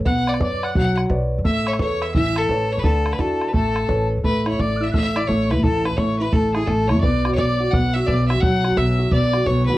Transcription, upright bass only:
X:1
M:4/4
L:1/16
Q:"Swing" 1/4=172
K:A
V:1 name="Upright bass" clef=bass
B,,,4 F,,4 B,,,4 B,,,3 F,, | A,,,4 E,,4 A,,,4 A,,,3 E,, | D,,4 E,,4 A,,,4 A,,,3 E,, | A,,,4 A,,,4 A,,,4 A,,,3 E,, |
A,,,4 A,,,4 A,,,4 A,,,3 F,, | B,,,4 B,,,4 B,,,4 B,,,3 F,, | B,,,4 B,,,4 B,,,4 B,,,3 z |]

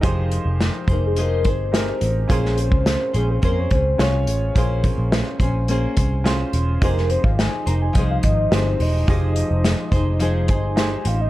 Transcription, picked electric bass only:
X:1
M:4/4
L:1/16
Q:1/4=106
K:Fm
V:1 name="Picked electric bass" clef=bass
F,,,3 F,,,2 z F,,,4 G,,,4 =A,,,2 | B,,,3 D,,2 z B,,,2 F,,2 D,,2 C,,2 =A,,,2 | B,,,3 B,,,2 z B,,,4 C,,4 =E,,,2 | F,,,3 A,,,2 z F,,,2 C,,2 A,,,2 G,,,2 =E,,,2 |
F,,,3 F,,,2 z F,,,4 G,,,4 =A,,,2 |]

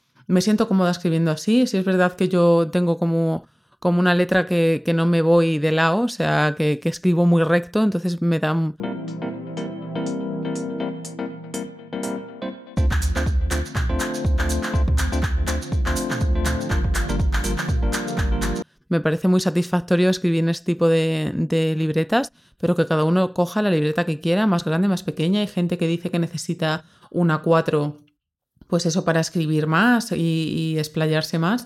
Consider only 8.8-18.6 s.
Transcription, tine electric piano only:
X:1
M:4/4
L:1/16
Q:"Swing 16ths" 1/4=122
K:Dm
V:1 name="Tine electric piano"
[G,B,CEB] z2 [G,B,CEB] z2 [G,B,CEB] z2 [G,B,CEB]4 [G,B,CEB]3 | [G,B,CEB] z2 [G,B,CEB] z2 [G,B,CEB] z2 [G,B,CEB] [G,B,CEB] z2 [G,B,CEc] z2 | [A,CDFc] z2 [A,CDFc] z2 [A,CDFc] z2 [A,CDFc]4 [A,CDFc]3 | [A,CDFc] z2 [A,CDFc] z2 [A,CDFc] z2 [A,CDFc]4 [A,CDFc]3 |
[G,B,DFB] z2 [G,B,DFB] z2 [G,B,DFB] z2 [G,B,DFB]4 [G,B,DFB]3 |]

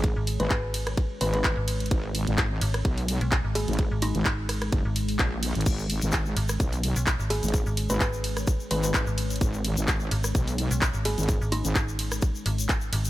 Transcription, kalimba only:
X:1
M:4/4
L:1/16
Q:"Swing 16ths" 1/4=128
K:G#m
V:1 name="Kalimba"
z3 B B z4 z B B z4 | z12 z2 G2 | z2 D3 z8 z3 | z12 z2 G2 |
z3 B B z4 z B B z4 | z12 z2 G2 | z2 D3 z8 z3 |]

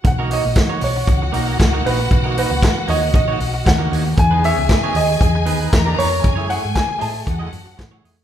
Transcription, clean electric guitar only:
X:1
M:4/4
L:1/16
Q:"Swing 16ths" 1/4=116
K:B
V:1 name="Clean electric guitar"
z [A,DFA] [A,DFc] z2 [A,DFc]2 z3 [A,DFA] [A,DFA] z [A,DFA] [A,DFA] z | z [A,DFA] [A,DFA] z3 [A,DFc]2 z [A,DFc]2 z2 [A,DFA] [A,DFc] z | z [B,DGB] [B,DGc] z2 [B,DGc]2 z3 [B,DGB] [B,DGB] z [B,DGB] [B,DGB] z | z [=A,EGc] [A,EGc] z3 [A,EGd]2 z [A,EGd]2 z2 [A,EGc] [A,EGd] z |]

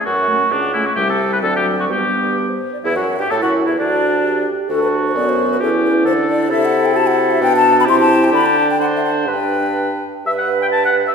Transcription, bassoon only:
X:1
M:2/4
L:1/16
Q:1/4=130
K:F#m
V:1 name="Bassoon" clef=bass
F,,4 C,,4 | [K:G] C,,4 D,,4 | G,,6 z2 | E,, F,,2 G,, A,, F,,2 E,, |
D,,6 z2 | D,,4 F,,4 | E,,4 D,4 | C,8 |
B,,4 C,4 | D,8 | G,,6 z2 | G,,8 |]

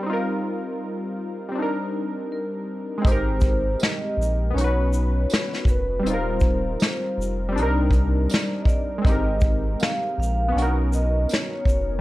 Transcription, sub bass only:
X:1
M:4/4
L:1/8
Q:"Swing 16ths" 1/4=80
K:Ablyd
V:1 name="Sub bass" clef=bass
z8 | A,,,2 z B,,, =B,,,2 z F,,, | E,,,2 z F,,, C,, C,, z2 | A,,,2 z B,,, =B,,,2 z F,,, |]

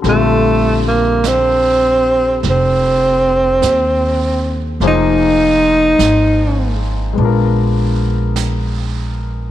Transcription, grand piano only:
X:1
M:4/4
L:1/8
Q:"Swing" 1/4=51
K:Bb
V:1 name="Grand piano"
[D,G,CFA]8 | [F,B,E_Ac]4 [_A,_CDFB]4 |]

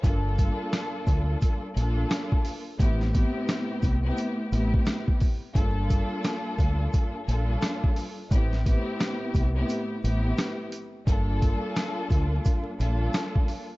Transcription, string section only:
X:1
M:4/4
L:1/16
Q:"Swing 16ths" 1/4=87
K:Gdor
V:1 name="String section"
[G,,B,DFA]8- [G,,B,DFA] z [G,,B,DFA]4- [G,,B,DFA] z | [A,,=B,CEG]2 [A,,B,CEG]4- [A,,B,CEG] [A,,B,CEG]3 [A,,B,CEG]4 z2 | [G,,B,DFA]8- [G,,B,DFA] z [G,,B,DFA]4- [G,,B,DFA] z | [A,,=B,CEG]2 [A,,B,CEG]4- [A,,B,CEG] [A,,B,CEG]3 [A,,B,CEG]4 z2 |
[G,,B,DFA]8- [G,,B,DFA] z [G,,B,DFA]4- [G,,B,DFA] z |]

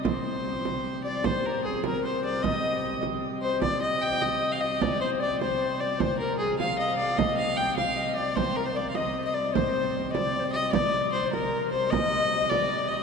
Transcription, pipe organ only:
X:1
M:6/8
L:1/8
Q:3/8=101
K:Cm
V:1 name="Pipe organ" clef=bass
[C,G,]6 | [C,G,]6- | [C,G,]6- | [C,G,]6- |
[C,G,]6 | [C,G,]6- | [C,G,]6- | [C,G,]6- |
[C,G,]6 | [C,G,]6- | [C,G,]6 |]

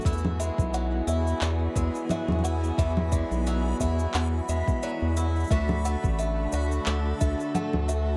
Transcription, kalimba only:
X:1
M:4/4
L:1/8
Q:"Swing 16ths" 1/4=88
K:Emix
V:1 name="Kalimba"
e' e f e d e' e f | e d e' e f e d e' | e f e d e' e f e |]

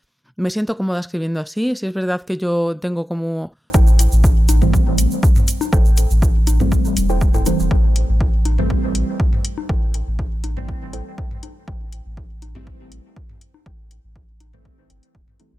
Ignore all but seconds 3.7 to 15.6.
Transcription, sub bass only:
X:1
M:4/4
L:1/16
Q:1/4=121
K:Am
V:1 name="Sub bass" clef=bass
A,,,3 A,,,8 z4 z | A,,,3 A,,,6- A,,, E,,,4- E,,, E,,, | A,,,3 A,,,8 z4 z | A,,,3 A,,,8 z4 z |
A,,,3 A,,,8 z4 z | A,,,3 A,,,6- A,,, G,,, z E,,, z2 A,,, |]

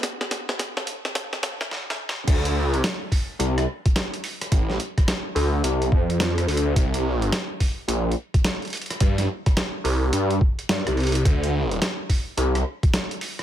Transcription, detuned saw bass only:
X:1
M:4/4
L:1/16
Q:"Swing 16ths" 1/4=107
K:Dphr
V:1 name="Detuned saw bass" clef=bass
z16 | D,,4 z4 C,,2 z6 | A,,,2 z4 D,,2 C,,2 F,,2 F,,2 D,,2 | C,,4 z4 B,,,2 z6 |
G,,2 z4 C,,2 G,,2 z2 G,, C,,3 | D,,4 z4 C,,2 z6 |]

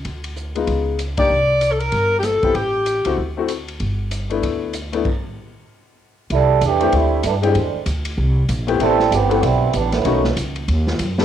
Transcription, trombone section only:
X:1
M:4/4
L:1/8
Q:"Swing" 1/4=192
K:G
V:1 name="Trombone section"
z8 | z8 | z8 | z8 |
z8 | [K:C] [G,DEA]2 [E,A,DG]2 [G,A,DE]2 [E,G,A,D] [D,G,_A,C]- | [D,G,_A,C]2 z6 | [G,CEA]2 [E,B,CG]2 [G,B,CE]2 [E,G,B,D] [_E,^F,A,B,]- |
[_E,^F,A,B,]2 z6 |]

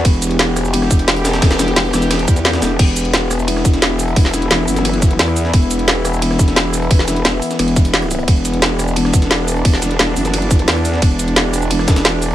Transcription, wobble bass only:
X:1
M:4/4
L:1/8
Q:1/4=175
K:Em
V:1 name="Wobble bass" clef=bass
E,,,8 | E,,,2 E,,, E,,,2 E,,2 E,,, | E,,,8 | E,,,2 E,,, F,,,3 E,,2 |
E,,,8 | E,,,2 E,,, z E,,,4 | E,,,8 | E,,,2 E,,, F,,,3 E,,2 |
E,,,8 |]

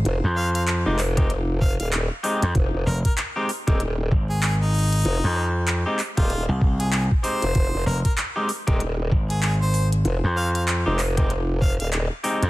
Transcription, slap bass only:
X:1
M:4/4
L:1/16
Q:"Swing 16ths" 1/4=96
K:Fm
V:1 name="Slap bass" clef=bass
z F,,4 z8 z2 F,, | z2 F,,, z6 z A,,,6 | z F,,4 z4 C,,4 z3 | z2 F,,, z6 z A,,,6 |
z F,,4 z8 z2 F,, |]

